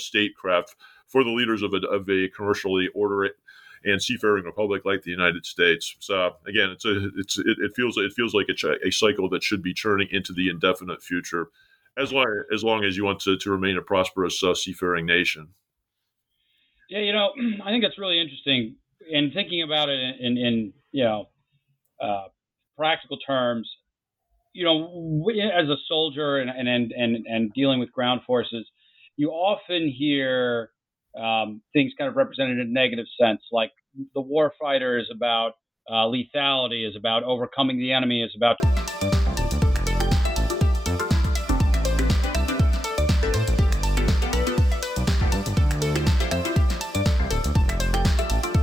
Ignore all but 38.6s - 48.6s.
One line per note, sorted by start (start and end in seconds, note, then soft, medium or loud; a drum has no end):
38.60 41.59 D5 medium
38.60 38.88 E5 loud
38.60 38.70 A5 medium
38.60 41.59 D6 medium
38.60 kick loud
38.60 ride medium
38.77 38.80 E5 medium
38.77 snare soft
38.77 closed hi-hat soft
38.88 38.94 A5 medium
38.88 open hi-hat loud
38.88 ride medium
39.01 39.08 G2 medium
39.01 39.16 D5 medium
39.01 closed hi-hat medium
39.12 39.19 G4 medium
39.12 kick loud
39.12 snare loud
39.12 ride medium
39.26 39.33 C2 medium
39.26 39.41 E4 medium
39.26 39.41 F4 medium
39.26 39.41 G4 medium
39.26 39.41 C5 medium
39.37 39.46 D1 medium
39.37 39.44 A5 medium
39.37 open hi-hat loud
39.37 ride medium
39.51 39.58 D2 medium
39.51 closed hi-hat medium
39.62 40.17 F1 loud
39.62 39.69 A4 medium
39.62 kick loud
39.62 ride medium
39.76 finger snap medium
39.76 closed hi-hat soft
39.87 39.97 A4 loud
39.87 open hi-hat loud
39.87 ride medium
40.00 40.22 F4 medium
40.00 40.22 G4 medium
40.00 40.22 A4 medium
40.00 40.22 D5 medium
40.00 40.15 G5 medium
40.00 finger snap medium
40.00 closed hi-hat medium
40.11 40.18 A5 medium
40.11 kick loud
40.11 snare loud
40.11 ride medium
40.25 40.47 F4 loud
40.25 40.47 G4 medium
40.25 40.47 A4 medium
40.25 40.47 D5 loud
40.25 40.94 E5 medium
40.25 40.29 E5 medium
40.25 closed hi-hat soft
40.36 40.45 A1 loud
40.36 40.43 A5 medium
40.36 open hi-hat loud
40.36 ride medium
40.50 40.65 F4 medium
40.50 40.65 G4 medium
40.50 40.65 A4 medium
40.50 40.65 D5 loud
40.50 closed hi-hat medium
40.61 40.68 G4 medium
40.61 kick loud
40.61 ride medium
40.75 closed hi-hat soft
40.86 40.94 F2 loud
40.86 40.90 A4 medium
40.86 open hi-hat loud
40.86 ride medium
40.99 41.15 F4 loud
40.99 41.15 G4 medium
40.99 41.15 A4 medium
40.99 41.15 F5 loud
40.99 closed hi-hat medium
41.11 41.17 E4 loud
41.11 kick loud
41.11 snare loud
41.11 ride medium
41.24 kick medium
41.24 closed hi-hat soft
41.35 41.46 E5 medium
41.35 open hi-hat loud
41.35 ride medium
41.49 41.56 F1 medium
41.49 41.75 C4 medium
41.49 41.75 D4 medium
41.49 41.75 G4 medium
41.49 41.75 A4 loud
41.49 closed hi-hat medium
41.60 42.15 A1 medium
41.60 48.62 D5 medium
41.60 41.67 A5 medium
41.60 48.62 D6 medium
41.60 kick loud
41.60 ride medium
41.74 41.77 E5 medium
41.74 finger snap medium
41.74 closed hi-hat medium
41.85 41.95 C5 loud
41.85 open hi-hat loud
41.85 ride medium
41.99 42.20 C4 medium
41.99 42.20 D4 medium
41.99 42.20 G4 medium
41.99 42.20 B4 medium
41.99 finger snap medium
41.99 closed hi-hat medium
42.10 42.17 G4 medium
42.10 kick loud
42.10 snare loud
42.10 ride medium
42.23 42.45 C4 loud
42.23 42.45 D4 medium
42.23 42.45 G4 medium
42.23 42.45 B4 loud
42.23 closed hi-hat medium
42.35 42.43 C2 loud
42.35 42.84 E5 medium
42.35 42.41 A5 medium
42.35 finger snap medium
42.35 open hi-hat medium
42.35 ride medium
42.48 42.63 C4 medium
42.48 42.63 D4 medium
42.48 42.64 G4 medium
42.48 42.64 B4 loud
42.48 closed hi-hat medium
42.59 42.66 A4 medium
42.59 kick loud
42.59 ride medium
42.73 snare soft
42.73 closed hi-hat soft
42.84 42.94 A4 loud
42.84 open hi-hat loud
42.84 ride medium
42.98 43.05 D2 medium
42.98 43.13 D5 medium
42.98 closed hi-hat medium
43.09 43.16 A5 medium
43.09 kick loud
43.09 snare loud
43.09 ride medium
43.23 43.30 G1 medium
43.23 43.38 C4 medium
43.23 43.38 D4 medium
43.23 43.38 G4 medium
43.23 43.38 A4 loud
43.23 43.38 B4 medium
43.23 43.26 E5 medium
43.34 43.42 A2 medium
43.34 43.44 C5 loud
43.34 open hi-hat loud
43.34 ride medium
43.48 43.54 A1 medium
43.48 closed hi-hat medium
43.59 44.14 G1 loud
43.59 43.65 G4 medium
43.59 kick loud
43.59 ride medium
43.72 finger snap medium
43.72 closed hi-hat medium
43.83 43.90 A5 medium
43.83 open hi-hat loud
43.83 ride medium
43.97 44.19 B3 medium
43.97 44.19 F4 medium
43.97 44.19 G4 medium
43.97 44.19 A4 medium
43.97 finger snap medium
43.97 closed hi-hat medium
44.08 44.15 A4 medium
44.08 kick loud
44.08 snare loud
44.08 ride medium
44.22 44.43 B3 medium
44.22 44.43 F4 medium
44.22 44.43 G4 medium
44.22 44.44 A4 loud
44.22 closed hi-hat medium
44.33 44.42 B1 loud
44.33 44.43 A4 loud
44.33 45.03 B4 loud
44.33 open hi-hat medium
44.33 ride medium
44.47 44.62 B3 medium
44.47 44.62 F4 medium
44.47 44.62 G4 medium
44.47 44.62 A4 loud
44.47 closed hi-hat medium
44.58 44.64 A5 medium
44.58 kick loud
44.58 ride medium
44.72 44.75 E5 medium
44.72 closed hi-hat soft
44.83 44.93 B4 loud
44.83 open hi-hat loud
44.83 ride medium
44.96 45.03 B1 medium
44.96 closed hi-hat medium
45.07 45.14 G4 medium
45.07 kick loud
45.07 snare loud
45.07 ride medium
45.21 45.28 F1 medium
45.21 45.36 B3 medium
45.21 45.36 F4 medium
45.21 45.36 G4 medium
45.21 45.36 A4 medium
45.21 kick medium
45.32 45.41 G2 medium
45.32 45.39 A5 medium
45.32 open hi-hat medium
45.32 ride medium
45.46 45.53 G1 medium
45.46 closed hi-hat medium
45.57 46.12 D2 loud
45.57 45.64 A4 medium
45.57 kick loud
45.57 ride medium
45.71 finger snap medium
45.71 closed hi-hat medium
45.82 45.92 A4 loud
45.82 open hi-hat loud
45.82 ride medium
45.95 46.17 E4 medium
45.95 46.17 F4 medium
45.95 46.17 G4 medium
45.95 46.17 C5 medium
45.95 finger snap medium
45.95 closed hi-hat medium
46.07 46.13 A5 medium
46.07 kick loud
46.07 snare loud
46.07 ride medium
46.20 46.42 E4 medium
46.20 46.42 F4 medium
46.20 46.42 G4 medium
46.20 46.42 C5 loud
46.20 46.24 E5 medium
46.20 closed hi-hat medium
46.31 46.40 F2 medium
46.31 46.41 C5 loud
46.31 46.81 E5 medium
46.31 finger snap medium
46.31 open hi-hat medium
46.31 ride medium
46.45 46.60 E4 medium
46.45 46.60 F4 medium
46.45 46.60 G4 medium
46.45 46.60 C5 loud
46.45 closed hi-hat medium
46.56 46.63 G4 medium
46.56 kick loud
46.56 ride medium
46.70 snare soft
46.70 closed hi-hat soft
46.81 46.88 A5 medium
46.81 open hi-hat loud
46.81 ride medium
46.95 47.02 G2 medium
46.95 47.10 D5 medium
46.95 closed hi-hat medium
47.06 47.12 A4 medium
47.06 kick loud
47.06 snare loud
47.06 ride medium
47.19 47.26 C2 medium
47.19 47.34 E4 medium
47.19 47.35 F4 medium
47.19 47.35 G4 medium
47.19 47.35 C5 medium
47.30 47.39 D1 medium
47.30 47.41 A4 loud
47.30 open hi-hat medium
47.30 ride medium
47.44 47.51 D2 medium
47.44 closed hi-hat medium
47.55 48.10 F1 loud
47.55 47.62 A5 medium
47.55 kick loud
47.55 ride medium
47.69 47.72 E5 medium
47.69 finger snap medium
47.69 closed hi-hat medium
47.80 47.90 C5 loud
47.80 open hi-hat loud
47.80 ride medium
47.94 48.15 F4 medium
47.94 48.15 G4 medium
47.94 48.15 A4 medium
47.94 48.15 D5 medium
47.94 48.09 G5 medium
47.94 finger snap medium
47.94 closed hi-hat medium
48.05 48.12 G4 medium
48.05 kick loud
48.05 snare loud
48.05 ride medium
48.18 48.40 F4 loud
48.18 48.40 G4 medium
48.18 48.40 A4 medium
48.18 48.40 D5 loud
48.18 48.62 E5 medium
48.18 closed hi-hat medium
48.30 48.38 A1 medium
48.30 48.36 A5 medium
48.30 open hi-hat medium
48.30 ride medium
48.43 48.58 F4 medium
48.43 48.59 G4 medium
48.43 48.59 A4 medium
48.43 48.59 D5 loud
48.43 closed hi-hat medium
48.54 48.61 A4 medium
48.54 kick loud
48.54 ride medium